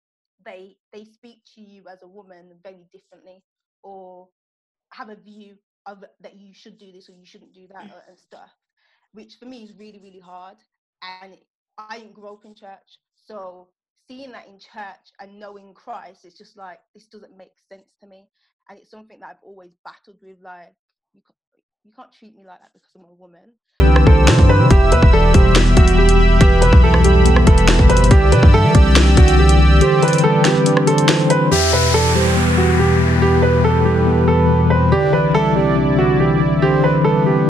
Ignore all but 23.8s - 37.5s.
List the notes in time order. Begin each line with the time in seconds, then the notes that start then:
Already playing: C2 D3 E3 G3 C4 D4 G4 B4 D5 G5 E6
23.85 D4
23.96 cross-stick
24.06 C2 D3 A4 C5, kick
24.28 C3 E3, snare
24.39 G2, kick
24.49 B4
24.60 C3
24.70 E1 E2 G4 E5 B5, kick, closed hi-hat
24.92 E2 B2 B4, closed hi-hat
25.02 E1, kick
25.13 E3 A4 D5
25.34 E1 G3 G4 C5, kick, closed hi-hat
25.55 B3, snare, closed hi-hat
25.77 E1 E2 F#4, kick, closed hi-hat
25.88 closed hi-hat
25.98 B2 G4
26.09 closed hi-hat
26.41 E1 E2 G4 B4, kick, closed hi-hat
26.61 F#1 B2 B4, closed hi-hat
26.73 B1, kick
26.83 E3 A4
26.94 cross-stick
27.04 G3 G4, closed hi-hat
27.26 B3, closed hi-hat
27.36 cross-stick
27.47 E1 E2 A4 B4, kick, closed hi-hat
27.58 closed hi-hat
27.68 B2, snare
27.79 G1, kick
27.89 B4 C5, closed hi-hat
27.97 closed hi-hat
28.04 closed hi-hat
28.11 C2 D3 G4 D5 G5 E6, kick, closed hi-hat
28.32 C3 E3 B4, closed hi-hat
28.43 G2, kick
28.53 G3 A4 E5
28.64 E3
28.75 C2 C4 G4 D5, kick, closed hi-hat
28.96 D4, snare, closed hi-hat
29.17 C2 D3 F#4, kick, closed hi-hat
29.28 closed hi-hat
29.39 E3 G4
29.49 closed hi-hat
29.81 D3 G4 C5, closed hi-hat
30.03 E3 B4, closed hi-hat
30.08 closed hi-hat
30.13 closed hi-hat
30.18 closed hi-hat
30.24 G3 A4 B4
30.45 C4 G4, snare, closed hi-hat
30.66 D4, closed hi-hat
30.77 cross-stick
30.87 D3 A4 C5, closed hi-hat
30.98 closed hi-hat
31.09 E3, snare
31.30 B4, closed hi-hat
31.51 E2 E3 G4 B4 E5, downlifter
31.73 B2 B4
31.94 E3 A4 D5
32.15 G3 G4 C5
32.37 B3
32.58 E2 F#4
32.79 B2 G4
33.22 E2 G4 B4
33.42 B2 B4
33.64 E3 A4
33.85 G3 G4
34.07 B3
34.28 E2 A4 B4
34.49 B2
34.70 B4 C5
34.92 C2 C3 D3 E4 G4 D5
35.13 E3 B4
35.34 G3 A4 E5
35.56 C4 G4 D5
35.77 D4
35.98 D3 F#4
36.19 E3 G4
36.62 D3 G4 C5
36.83 E3 B4
37.04 G3 A4 B4
37.26 C4 G4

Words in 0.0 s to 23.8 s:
they they speak to you as a woman very differently or have a view of that you should do this or you shouldn't do that or- and stuff, which for me is really, really hard. And I didn't grow up in church. So seeing that in church and knowing Christ, it's just like this doesn't make sense to me. And it's something that I've always battled with, like you can't, you can't treat me like that because I'm a woman